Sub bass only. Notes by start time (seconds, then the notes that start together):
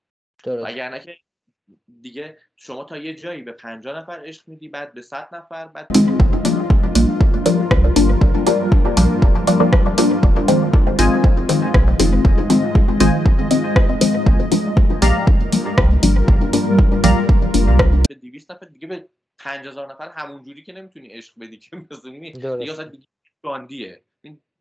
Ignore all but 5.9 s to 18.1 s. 6.20 G1
6.95 A#1
7.71 C2
7.96 G1
8.21 G1
8.97 A#1
9.22 F1
10.23 F1
10.99 G#1
11.74 A#1
12.00 F1
12.25 F1
13.00 G#1
14.26 G1
15.02 A#1
15.78 C2
16.03 G1
16.28 G1
17.04 A#1
17.54 F1
17.67 C2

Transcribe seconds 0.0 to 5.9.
وگرنه که دیگه شما تا یه جایی به 50 نفر عشق میدی بعد به 100 نفر بعد